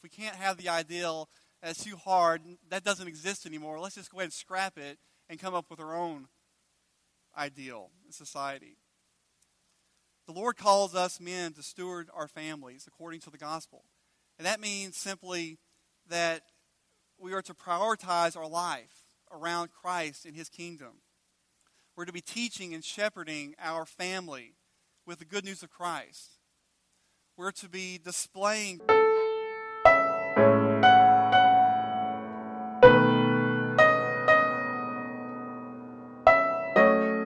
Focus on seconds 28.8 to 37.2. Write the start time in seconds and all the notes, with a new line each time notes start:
28.89 A4
29.85 E5
30.36 A2 G#3 C#4
30.83 F#5
31.32 F#5
32.83 B2 D#3 A3 B4
33.78 D#5
34.28 D#5
36.27 E5
36.76 F#3 A3 C#4 D#5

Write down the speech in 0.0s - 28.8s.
if we can't have the ideal that's too hard, that doesn't exist anymore. Let's just go ahead and scrap it and come up with our own ideal in society. The Lord calls us men to steward our families according to the gospel. And that means simply that we are to prioritize our life around Christ and his kingdom. We're to be teaching and shepherding our family with the good news of Christ. We're to be displaying